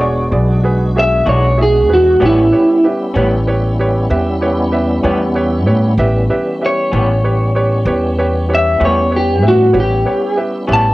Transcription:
0.00 0.28 E1 medium
0.00 2.17 G#3 medium
0.00 2.17 B3 medium
0.00 2.17 D4 medium
0.00 0.24 F#4 medium
0.00 2.17 F#4 medium
0.00 0.24 G#4 medium
0.00 0.37 C#5 medium
0.00 0.24 D5 medium
0.31 1.22 B1 medium
0.31 0.55 F#4 medium
0.31 0.56 G#4 medium
0.31 0.56 D5 medium
0.37 0.94 B4 medium
0.63 0.87 F#4 medium
0.63 0.87 G#4 medium
0.63 0.88 B4 medium
0.96 1.19 F#4 medium
0.96 1.19 G#4 soft
0.96 1.20 E5 medium
0.96 1.28 E5 medium
1.26 1.89 B1 medium
1.26 1.46 E3 medium
1.26 1.46 G#3 medium
1.26 1.45 D4 medium
1.26 1.45 F#4 medium
1.26 1.50 F#4 medium
1.26 1.50 G#4 soft
1.26 1.58 C#5 medium
1.26 1.51 D5 medium
1.58 1.82 F#4 medium
1.58 1.82 G#4 soft
1.58 1.82 E5 medium
1.62 1.91 G#4 medium
1.89 2.18 E2 medium
1.89 2.13 F#4 medium
1.89 2.13 G#4 soft
1.89 2.13 B4 medium
1.94 2.22 F#4 medium
2.20 2.50 A1 medium
2.20 2.39 A2 medium
2.20 5.94 G3 medium
2.20 2.40 G3 medium
2.20 5.95 B3 medium
2.20 2.40 B3 medium
2.20 5.94 C#4 medium
2.20 2.41 C#4 medium
2.20 5.95 E4 medium
2.20 2.44 G4 medium
2.20 2.44 B4 medium
2.20 2.45 C#5 medium
2.26 2.84 E4 medium
2.52 2.76 G4 medium
2.52 2.76 B4 soft
2.52 2.76 C#5 medium
2.84 3.08 G4 medium
2.84 3.08 B4 soft
2.84 3.08 E5 medium
3.14 4.06 A1 medium
3.14 3.35 A2 medium
3.14 3.35 G3 medium
3.14 3.34 B3 medium
3.14 3.34 C#4 medium
3.14 3.39 G4 medium
3.14 3.40 B4 medium
3.14 3.40 C#5 medium
3.47 3.71 G4 medium
3.47 3.71 B4 medium
3.47 3.71 C#5 medium
3.79 4.02 G4 medium
3.79 4.03 B4 medium
3.79 4.03 C#5 medium
4.10 5.00 E2 medium
4.10 4.33 G4 medium
4.10 4.34 B4 medium
4.10 4.34 E5 medium
4.41 4.65 G4 medium
4.41 4.65 B4 medium
4.41 4.65 C#5 medium
4.72 4.96 G4 medium
4.72 4.96 B4 medium
4.72 4.96 E5 medium
5.03 5.67 E2 medium
5.03 5.24 A2 medium
5.03 5.23 G3 medium
5.03 5.23 B3 medium
5.03 5.23 C#4 medium
5.03 5.27 G4 medium
5.03 5.28 B4 medium
5.03 5.28 C#5 medium
5.35 5.59 G4 medium
5.35 5.59 B4 medium
5.35 5.59 C#5 medium
5.66 5.96 A2 medium
5.66 5.90 G4 medium
5.66 5.90 B4 medium
5.66 5.91 C#5 medium
5.98 6.27 A1 medium
5.98 9.71 E3 medium
5.98 9.71 G3 medium
5.98 9.71 B3 medium
5.98 9.71 C#4 medium
5.98 6.22 G4 medium
5.98 6.22 B4 medium
5.98 6.22 E5 medium
6.30 6.53 G4 medium
6.30 6.54 B4 medium
6.30 6.54 E5 medium
6.61 6.85 G4 medium
6.61 6.85 B4 soft
6.61 6.85 E5 medium
6.66 8.48 C#5 medium
6.92 7.83 A1 medium
6.92 7.12 A2 soft
6.92 7.12 G3 medium
6.92 7.11 B3 medium
6.92 7.11 C#4 medium
6.92 7.16 G4 medium
6.92 7.16 B4 soft
6.92 7.16 C#5 medium
7.24 7.48 G4 medium
7.24 7.48 B4 medium
7.24 7.48 C#5 medium
7.55 7.79 G4 medium
7.55 7.79 B4 medium
7.55 7.79 C#5 medium
7.85 8.76 E2 loud
7.85 8.10 G4 medium
7.85 8.10 B4 medium
7.85 8.11 C#5 medium
8.18 8.42 G4 medium
8.18 8.42 B4 medium
8.18 8.42 C#5 medium
8.49 8.73 G4 medium
8.49 8.73 B4 soft
8.49 8.73 C#5 medium
8.55 8.83 E5 medium
8.80 9.43 E2 medium
8.80 9.00 A2 medium
8.80 9.00 G3 medium
8.80 8.99 B3 medium
8.80 8.99 C#4 medium
8.80 9.04 G4 medium
8.80 9.04 B4 medium
8.80 9.04 E5 medium
8.85 9.14 C#5 medium
9.11 9.35 G4 medium
9.11 9.35 B4 soft
9.11 9.36 C#5 medium
9.16 9.45 G4 medium
9.42 9.72 A2 medium
9.42 9.66 G4 medium
9.42 9.67 B4 soft
9.42 9.67 E5 medium
9.48 9.76 F#4 medium
9.73 10.03 A1 medium
9.73 10.94 G3 medium
9.73 10.94 B3 medium
9.73 10.94 C#4 medium
9.73 10.94 E4 medium
9.73 9.98 G4 medium
9.73 9.98 B4 medium
9.73 9.98 C#5 medium
9.80 10.38 G4 loud
10.05 10.29 G4 medium
10.05 10.30 B4 soft
10.05 10.30 C#5 medium
10.37 10.61 G4 medium
10.37 10.61 B4 soft
10.37 10.61 E5 medium
10.68 10.94 A1 medium
10.68 10.88 A2 medium
10.68 10.88 G3 medium
10.68 10.88 B3 medium
10.68 10.87 C#4 medium
10.68 10.92 G4 medium
10.68 10.92 B4 soft
10.68 10.92 E5 medium
10.73 10.94 A5 medium

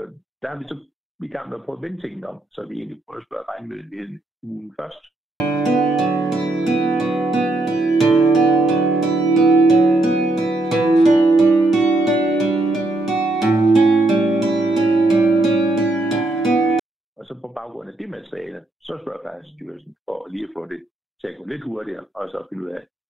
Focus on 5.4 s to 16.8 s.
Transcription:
5.40 8.00 D3 medium
5.40 6.01 E4 medium
5.65 6.66 B3 medium
5.98 6.99 F#3 medium
6.32 7.67 E4 medium
6.66 7.33 B3 medium
7.00 8.68 F#3 soft
7.33 8.34 B3 soft
7.67 9.02 E4 medium
8.00 10.71 D3 medium
8.35 9.36 B3 medium
8.68 9.69 F#3 medium
9.03 10.37 E4 medium
9.36 10.03 B3 medium
9.70 11.38 F#3 medium
10.03 11.05 B3 medium
10.37 11.08 E4 medium
10.71 14.21 E3 medium
11.05 12.06 D4 medium
11.39 12.40 G3 medium
11.73 13.06 F#4 medium
12.07 12.73 D4 medium
12.40 13.78 G3 medium
12.75 13.49 D4 soft
13.08 13.48 F#4 medium
13.42 16.12 A2 medium
13.75 14.75 C#4 medium
14.09 15.09 G3 medium
14.42 15.77 E4 medium
14.76 15.43 C#4 medium
15.10 16.18 G3 medium
15.44 16.18 C#4 medium
15.77 16.79 E4 medium
16.11 16.79 D3 medium
16.45 16.79 B3 medium

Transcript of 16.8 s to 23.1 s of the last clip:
Og så på baggrund af det materiale, så spørger færdselsstyrelsen for lige at få det til at gå lidt hurtigere, og så finde ud af,